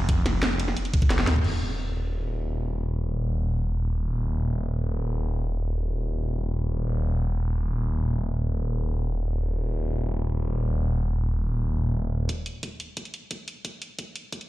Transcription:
Already playing: F1
0.09 kick, closed hi-hat
0.26 snare, closed hi-hat, ride bell
0.43 snare, closed hi-hat
0.60 closed hi-hat, ride bell
0.68 snare
0.77 closed hi-hat
0.85 closed hi-hat
0.94 kick, closed hi-hat, ride bell
1.02 kick, closed hi-hat
1.10 F1, snare, closed hi-hat
1.19 snare
1.27 D#2, snare, closed hi-hat, ride bell
1.36 closed hi-hat, mid tom
1.44 D#1, crash
6.87 D#1
12.29 kick, closed hi-hat
12.46 closed hi-hat
12.63 kick, closed hi-hat
12.80 closed hi-hat
12.97 kick, closed hi-hat
13.05 closed hi-hat
13.14 closed hi-hat
13.31 kick, closed hi-hat
13.48 closed hi-hat
13.65 kick, closed hi-hat
13.82 closed hi-hat
13.99 kick, closed hi-hat
14.16 closed hi-hat
14.32 kick, closed hi-hat
14.41 closed hi-hat

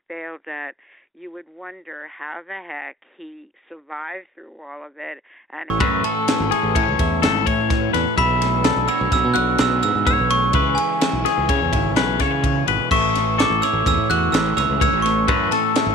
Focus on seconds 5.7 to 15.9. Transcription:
Already playing: A1 E3 A3 E4 C#6
5.79 F#2 A2 E3 A3 C#4 E4 B4, kick, ride
6.04 A3 A4 A5, ride
6.28 E4, snare, ride
6.40 G#1
6.51 A2 E3 A3 C#4 E4 G#4 A4, ride
6.63 A1
6.75 A2 E3 C#5, kick, ride
6.88 C#2
6.99 E2 E4, kick, ride
7.22 G#1 A2 E3 A3 C#4 E4 A4, snare, ride
7.46 A2 C#5, kick, ride
7.69 A2, kick, snare, ride
7.93 E2 A3 B4, snare, ride
8.16 B1 B2 E3 B3 D4 G#4 E5 B5, kick, ride
8.41 A3, snare, ride
8.64 D4 A4, snare, ride
8.76 B1
8.87 B2 E3 B3 D4 F#4 G#4 C#5 E6, ride
9.01 B1
9.10 B1 B2 E6, kick, snare, ride
9.25 B2
9.34 B1 D4 F#4 F#6, ride
9.58 B1 B2 E3 B3 D4 F#4 G#4 E6, snare, ride
9.83 G#2 E6, ride
9.95 G#2
10.06 B2 C#5 E6, kick, ride
10.20 B1
10.29 A3 C#6, ride
10.53 C#2 C#3 E3 G#3 C#4 E4 G#4 B4, kick, ride
10.75 E3 G#5, ride
11.01 E4, snare, ride
11.13 B1
11.24 C#3 E3 G#3 C#4 G#4, snare, ride
11.38 C#2
11.48 C#3 C#5, kick, ride
11.62 E2
11.72 G#1 E4, kick, ride
11.96 B1 C#3 E3 G#3 C#4 G#4 B4, snare, ride
12.19 C#3 A4 C#5, kick, snare, ride
12.31 B4
12.43 C#3, kick, ride
12.67 G#1 B2 B4, ride
12.90 A1 A2 E3 A3 C#4 E4 A4 E5 C#6, kick, crash
13.14 A3, snare, ride
13.39 E4 A4 D6, snare, ride
13.50 A1
13.61 A2 E3 A3 C#4 E4 A4 C#5 E6, snare, ride
13.73 A1
13.86 E2 E3 E6, kick, snare, ride
13.98 A2
14.10 E2 E4 F#4 F#6, ride
14.32 A1 A2 E3 A3 C#4 E4 A4 E6, snare, ride
14.57 C#2 C#5 E6, snare, ride
14.69 C#2
14.80 A2 C#5 E6, kick, ride
14.93 A1
15.02 A3 C#6, ride
15.06 snare
15.28 F#2 A2 E3 A3 C#4 E4 A4 B4, kick, ride
15.51 A3 A4 A5, snare, ride
15.75 E4, snare, ride
15.86 G#1

